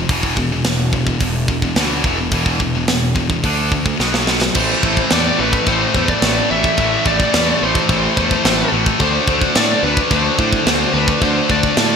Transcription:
0.09 picked electric bass E1, distorted electric guitar E2 B2 E3, kick, open hi-hat
0.23 kick
0.37 picked electric bass E1, distorted electric guitar E2 B2, kick
0.52 distorted electric guitar E2 B2
0.64 picked electric bass E1, distorted electric guitar E2 B2, snare, open hi-hat
0.93 distorted electric guitar E2 B2, kick
1.07 distorted electric guitar E2 B2, kick
1.20 picked electric bass E1, distorted electric guitar E2 B2, kick, open hi-hat
1.48 picked electric bass E1, distorted electric guitar E2 B2, kick
1.62 distorted electric guitar E2 B2, kick
1.76 picked electric bass D2, distorted electric guitar E2 B2 E3, snare, open hi-hat
2.04 picked electric bass E1, distorted electric guitar E2 B2 E3, kick
2.19 distorted electric guitar E2 B2
2.31 picked electric bass E1, distorted electric guitar E2 B2 E3, kick, open hi-hat
2.46 kick
2.60 picked electric bass E1, distorted electric guitar E2 B2, kick
2.75 distorted electric guitar E2 B2
2.88 picked electric bass E1, distorted electric guitar E2 B2, snare, open hi-hat
3.15 distorted electric guitar E2 B2, kick
3.30 distorted electric guitar E2 B2, kick
3.44 picked electric bass D2, distorted electric guitar D3 A3 D4, kick, open hi-hat
3.72 distorted electric guitar D3 A3, kick
3.86 distorted electric guitar D3 A3, kick
3.99 picked electric bass B1, distorted electric guitar B2 F#3 B3, snare
4.14 snare
4.27 distorted electric guitar B2 F#3 B3, snare
4.42 distorted electric guitar B2 F#3, snare
4.55 picked electric bass A1, distorted electric guitar A2 E3 A3, lead electric guitar C5, kick, crash, china
4.83 picked electric bass A1, distorted electric guitar A2 E3 A3, kick
4.97 kick
5.10 picked electric bass E2, distorted electric guitar A2 E3 A3, lead electric guitar D5, snare, china
5.39 picked electric bass A1, distorted electric guitar A2 E3 A3, lead electric guitar B4
5.53 kick
5.66 picked electric bass A1, distorted electric guitar A2 E3 A3, lead electric guitar C5, kick, china
5.94 picked electric bass E2, distorted electric guitar A2 E3 A3, kick
6.08 lead electric guitar D5, kick
6.22 picked electric bass A1, distorted electric guitar A2 E3 A3, snare, china
6.50 picked electric bass A1, distorted electric guitar A2 E3 A3, lead electric guitar E5
6.64 kick
6.77 picked electric bass A1, distorted electric guitar A2 E3 A3, kick, china
7.05 picked electric bass A1, distorted electric guitar A2 E3 A3, lead electric guitar D5, kick
7.20 kick
7.33 picked electric bass E2, distorted electric guitar A2 E3 A3, snare, china
7.60 picked electric bass A1, distorted electric guitar A2 E3 A3, lead electric guitar C5
7.75 kick
7.89 picked electric bass A1, distorted electric guitar A2 E3 A3, kick, china
8.17 picked electric bass E2, distorted electric guitar A2 E3 A3, kick
8.31 kick
8.44 picked electric bass A1, distorted electric guitar A2 E3 A3, snare, china
8.72 picked electric bass A1, distorted electric guitar A2 E3 A3
8.86 kick
9.00 picked electric bass D2, distorted electric guitar D3 A3 D4, lead electric guitar C5, kick, china
9.27 picked electric bass D2, distorted electric guitar D3 A3 D4, kick
9.41 kick
9.55 picked electric bass A2, distorted electric guitar D3 A3 D4, lead electric guitar D5, snare, china
9.83 picked electric bass D2, distorted electric guitar D3 A3 D4, lead electric guitar B4
9.97 kick
10.11 picked electric bass D2, distorted electric guitar D3 A3 D4, lead electric guitar C5, kick, china
10.39 picked electric bass A2, distorted electric guitar D3 A3 D4, kick
10.53 kick
10.66 picked electric bass D2, distorted electric guitar D3 A3 D4, snare, china
10.94 picked electric bass D2, distorted electric guitar D3 A3 D4, lead electric guitar B4
11.08 kick
11.21 picked electric bass D2, distorted electric guitar D3 A3 D4, lead electric guitar C5, kick, china
11.50 picked electric bass D2, distorted electric guitar D3 A3 D4, lead electric guitar D5, kick
11.63 kick
11.77 picked electric bass A2, distorted electric guitar D3 A3 D4, snare, china

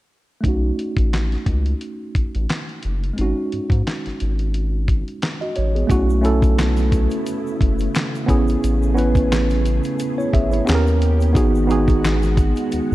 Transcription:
0.41 tine electric piano A3 C#4, kick
0.45 analog synth bass B1, tine electric piano D#4 F#4, closed hi-hat
0.79 closed hi-hat
0.97 analog synth bass A1, kick, closed hi-hat
1.13 snare, clap, closed hi-hat
1.32 snare, closed hi-hat
1.46 analog synth bass C#2, kick, closed hi-hat
1.66 closed hi-hat
1.81 closed hi-hat
2.15 analog synth bass A1, kick, closed hi-hat
2.35 analog synth bass A1, closed hi-hat
2.49 snare, clap, closed hi-hat
2.69 closed hi-hat
2.83 analog synth bass F#1, closed hi-hat
3.04 closed hi-hat
3.13 tine electric piano G#3 C4
3.18 analog synth bass G#1, tine electric piano D#4 F#4, closed hi-hat
3.23 tine electric piano C#4
3.52 analog synth bass G#2, closed hi-hat
3.70 analog synth bass G#2, kick, closed hi-hat
3.87 snare, clap, closed hi-hat
4.06 analog synth bass G#1, snare, closed hi-hat
4.20 analog synth bass G#1, closed hi-hat
4.39 closed hi-hat
4.54 closed hi-hat
4.88 kick, closed hi-hat
5.08 closed hi-hat
5.22 snare, clap, closed hi-hat
5.41 tine electric piano F#4 D#5, closed hi-hat
5.56 analog synth bass A1, tine electric piano C#5, closed hi-hat
5.75 tine electric piano B3 G#4, closed hi-hat
5.87 analog synth bass B1, string machine C#3 A3 B3 E4, tine electric piano A3 C#4 E4 F#4, kick, closed hi-hat, shaker
6.10 shaker
6.21 tine electric piano A3 C#4 E4, closed hi-hat, shaker
6.25 tine electric piano A4
6.42 kick, closed hi-hat, shaker
6.59 finger snap, snare, clap, closed hi-hat, shaker
6.77 snare, closed hi-hat, shaker
6.92 kick, closed hi-hat, shaker
7.10 closed hi-hat, shaker
7.26 closed hi-hat, shaker
7.47 shaker
7.61 analog synth bass F#1, kick, closed hi-hat
7.79 closed hi-hat, shaker
7.95 finger snap, snare, clap, closed hi-hat, shaker
8.15 closed hi-hat, shaker
8.26 analog synth bass A1, string machine A3 B3 G#4, tine electric piano B3 C#4 E4 G#4, kick, closed hi-hat, shaker
8.48 closed hi-hat, shaker
8.64 analog synth bass A1, closed hi-hat, shaker
8.83 shaker
8.94 tine electric piano B3 C#4 E4 B4, shaker
8.98 closed hi-hat
9.15 kick, closed hi-hat, shaker
9.32 finger snap, snare, clap, closed hi-hat, shaker
9.50 snare, closed hi-hat, shaker
9.66 closed hi-hat, shaker
9.84 closed hi-hat, shaker
9.99 closed hi-hat, shaker
10.18 tine electric piano E4 C#5, shaker
10.33 analog synth bass G#1, tine electric piano G#4 E5, kick, closed hi-hat
10.52 tine electric piano E4 C#5, closed hi-hat, shaker
10.65 string machine D#3 C#4 G4, tine electric piano B3 C#4 G4 G#4, finger snap, closed hi-hat, shaker
10.69 analog synth bass D#2, snare, clap
10.75 tine electric piano A#4
10.87 closed hi-hat, shaker
11.01 closed hi-hat, shaker
11.21 closed hi-hat, shaker
11.33 analog synth bass G#1, string machine G#3 F#4, tine electric piano B3 D#4 F#4 G#4, kick, closed hi-hat, shaker
11.55 shaker
11.67 tine electric piano B3 D#4 F#4, closed hi-hat, shaker
11.71 tine electric piano G#4
11.88 kick, closed hi-hat, shaker
12.05 finger snap, snare, clap, closed hi-hat, shaker
12.22 snare, closed hi-hat, shaker
12.37 kick, closed hi-hat, shaker
12.56 closed hi-hat, shaker
12.72 analog synth bass D#2, closed hi-hat, shaker

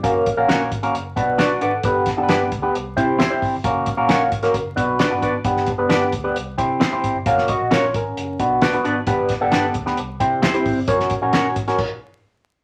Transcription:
0.03 tine electric piano A#3 C#4 F#4 A#4, kick, closed hi-hat
0.26 kick, closed hi-hat
0.37 fingered electric bass A#1, tine electric piano A#3 C#4 F#4 A#4
0.48 fingered electric bass A#1, clean electric guitar C#4 F#4 A#4 C#5, snare, closed hi-hat
0.72 fingered electric bass G#1, kick, closed hi-hat
0.83 tine electric piano A#3 C#4 F#4 A#4, closed hi-hat
0.94 fingered electric bass F#1, closed hi-hat
1.16 fingered electric bass B1, tine electric piano B3 D4 F#4 B4, kick, closed hi-hat
1.38 clean electric guitar D4 F#4 B4 D5, tine electric piano F#4 D5, snare, closed hi-hat
1.61 fingered electric bass G#1, clean electric guitar D4 F#4 B4 D5, tine electric piano A4 F#5, closed hi-hat
1.83 fingered electric bass G1, tine electric piano B3 D4 G4 B4, kick, closed hi-hat
2.06 kick, snare, closed hi-hat
2.17 fingered electric bass F#1, tine electric piano B3 D4 G4 A4
2.23 tine electric piano B4
2.29 fingered electric bass G1, clean electric guitar D4 G4 B4 D5, snare, closed hi-hat
2.52 fingered electric bass D2, kick, closed hi-hat
2.62 tine electric piano B3 D4 G4 B4
2.75 fingered electric bass C2, closed hi-hat
2.96 fingered electric bass C3, tine electric piano C4 E4 G4 C5, kick, closed hi-hat
3.19 fingered electric bass E2, clean electric guitar C4 E4 G4 C5, snare, closed hi-hat
3.30 tine electric piano C4 E4 G4 C5
3.42 fingered electric bass G#1, kick, open hi-hat
3.53 fingered electric bass G1
3.64 fingered electric bass F#1, tine electric piano A#3 C#4 F#4 A#4, kick, closed hi-hat
3.86 kick, closed hi-hat
3.97 fingered electric bass A#1, tine electric piano A#3 C#4 F#4 A#4
4.09 fingered electric bass A#1, clean electric guitar C#4 F#4 A#4 C#5, snare, closed hi-hat
4.32 fingered electric bass G#1, kick, closed hi-hat
4.42 tine electric piano A#3 C#4 F#4 A#4, snare, closed hi-hat
4.54 fingered electric bass F#1, kick, closed hi-hat
4.76 fingered electric bass B1, tine electric piano B3 D4 F#4 B4, kick, closed hi-hat
4.99 clean electric guitar D4 F#4 B4 D5, snare, closed hi-hat
5.10 fingered electric bass G1, tine electric piano B3 D4 F#4 B4
5.22 fingered electric bass G#1, clean electric guitar D4 F#4 B4 D5, kick, closed hi-hat
5.44 fingered electric bass G1, tine electric piano B3 D4 G4 B4, kick, closed hi-hat
5.57 snare
5.67 kick, closed hi-hat
5.78 fingered electric bass F#1, tine electric piano B3 D4 G4 B4
5.89 fingered electric bass G1, clean electric guitar D4 G4 B4 D5, snare, closed hi-hat
6.12 fingered electric bass D2, kick, closed hi-hat
6.24 tine electric piano B3 D4 G4 B4
6.36 fingered electric bass C2, closed hi-hat
6.58 fingered electric bass C3, tine electric piano C4 E4 G4 C5, kick, closed hi-hat
6.80 fingered electric bass E2, clean electric guitar C4 E4 G4 C5, snare, closed hi-hat
6.92 tine electric piano C4 E4 G4 C5
7.04 fingered electric bass G#1, kick, closed hi-hat
7.15 fingered electric bass G1
7.26 fingered electric bass F#1, tine electric piano A#3 C#4 F#4 A#4, kick, closed hi-hat
7.38 snare
7.48 tine electric piano F#4 D#5, kick, closed hi-hat
7.60 fingered electric bass A#1
7.71 fingered electric bass A#1, clean electric guitar C#4 F#4 A#4 C#5, tine electric piano F4 C#5, snare, closed hi-hat
7.94 fingered electric bass G#1, tine electric piano C#4 A#4, kick, closed hi-hat
8.17 fingered electric bass F#1, closed hi-hat
8.39 fingered electric bass B1, tine electric piano B3 D4 F#4 B4, kick, closed hi-hat
8.62 clean electric guitar D4 F#4 B4 D5, snare, closed hi-hat
8.73 tine electric piano B3 D4 F#4 B4, closed hi-hat
8.85 fingered electric bass G#1, clean electric guitar D4 F#4 B4 D5, closed hi-hat
9.07 fingered electric bass G1, tine electric piano B3 D4 G4 B4, kick, closed hi-hat
9.29 kick, snare, closed hi-hat
9.41 fingered electric bass F#1, tine electric piano B3 D4 G4 A4
9.52 fingered electric bass G1, clean electric guitar D4 G4 B4 D5, snare, closed hi-hat
9.74 fingered electric bass D2, kick, closed hi-hat
9.86 tine electric piano B3 D4 G4 B4, snare
9.97 fingered electric bass C2, closed hi-hat
10.20 fingered electric bass C3, tine electric piano C4 E4 G4 C5, kick, closed hi-hat
10.42 fingered electric bass E2, clean electric guitar C4 E4 G4 C5, snare, closed hi-hat
10.54 tine electric piano C4 E4 G4 C5, closed hi-hat
10.66 fingered electric bass G#1, kick, open hi-hat
10.88 fingered electric bass F#1, tine electric piano C#4 F#4 A#4 C#5, kick, closed hi-hat
11.00 snare
11.10 kick, closed hi-hat
11.22 fingered electric bass A#1, tine electric piano C#4 F#4 A#4 C#5
11.33 fingered electric bass A#1, clean electric guitar C#4 F#4 A#4 C#5, snare, closed hi-hat
11.56 fingered electric bass G#1, kick, closed hi-hat
11.67 tine electric piano C#4 F#4 A#4 C#5, snare, closed hi-hat
11.78 kick, crash

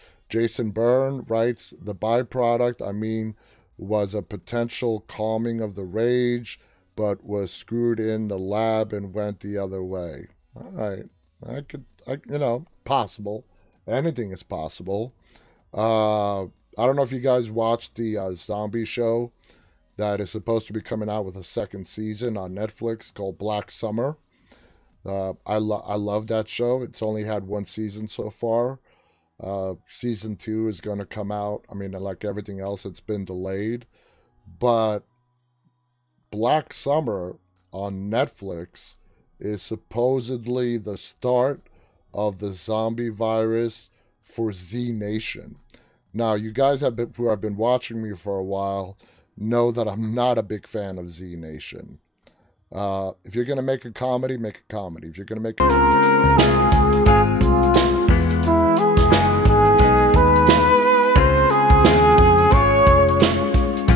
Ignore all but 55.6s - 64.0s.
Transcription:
Already playing: picked electric bass C#2, clean electric guitar C#3 G#3 C4 F4, trumpet C5
55.69 trumpet A#4, closed hi-hat
55.91 closed hi-hat
56.03 closed hi-hat
56.24 picked electric bass C#2, closed hi-hat
56.38 picked electric bass C2, clean electric guitar G#3 C4 F4, trumpet G#4, snare, closed hi-hat
56.72 picked electric bass C#2, kick, closed hi-hat
56.92 closed hi-hat
57.06 picked electric bass G#1, clean electric guitar G#3 C4 F4, trumpet G#4, kick, closed hi-hat
57.40 picked electric bass C2, trumpet F4, kick, closed hi-hat
57.63 closed hi-hat
57.74 snare, closed hi-hat
57.96 closed hi-hat
58.08 picked electric bass E2, clean electric guitar E3 G#3 B3, kick, open hi-hat
58.31 closed hi-hat
58.43 trumpet E4, closed hi-hat
58.76 trumpet G#4, closed hi-hat
58.97 picked electric bass E1, kick, snare, closed hi-hat
59.10 picked electric bass F#1, clean electric guitar E3 G#3 B3 D#4, snare, closed hi-hat
59.33 closed hi-hat
59.45 picked electric bass G#1, trumpet G#4, kick, closed hi-hat
59.65 closed hi-hat
59.78 picked electric bass B1, clean electric guitar G#3 B3, kick, closed hi-hat
59.84 clean electric guitar D#4
60.14 picked electric bass D#2, trumpet B4, kick, closed hi-hat
60.36 closed hi-hat
60.47 snare, closed hi-hat
60.69 closed hi-hat
60.82 open hi-hat
61.03 closed hi-hat
61.15 picked electric bass C#2, clean electric guitar C#3 G#3 C4 F4, trumpet C5, kick, closed hi-hat
61.37 closed hi-hat
61.50 trumpet G#4, closed hi-hat
61.70 picked electric bass C#2, kick, closed hi-hat
61.84 picked electric bass D#2, clean electric guitar C#3 G#3 C4 F4, snare, closed hi-hat
62.18 picked electric bass F2, kick, closed hi-hat
62.38 closed hi-hat
62.50 picked electric bass G#1, clean electric guitar C#3 G#3, trumpet C#5, kick, closed hi-hat
62.57 clean electric guitar F4
62.87 picked electric bass F1, kick, closed hi-hat
63.08 closed hi-hat
63.20 snare, closed hi-hat
63.54 kick, closed hi-hat
63.77 closed hi-hat
63.88 picked electric bass A#1, clean electric guitar A#2 F3 G#3 C#4 F4, kick, closed hi-hat

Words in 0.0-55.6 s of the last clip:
Jason Byrne writes the byproduct, I mean, was a potential calming of the rage, but was screwed in the lab and went the other way. All right. I could, I, you know, possible. Anything is possible. Uh, I don't know if you guys watched the uh, zombie show that is supposed to be coming out with a second season on Netflix called Black Summer. Uh, I lo- I love that show. It's only had one season so far. Uh, season two is going to come out. I mean, like everything else, it's been delayed. But Black Summer on Netflix is supposedly the start of the zombie virus for Z Nation. Now, you guys have been, who have been watching me for a while know that I'm not a big fan of Z Nation. Uh, if you're going to make a comedy, make a comedy. If you're going to make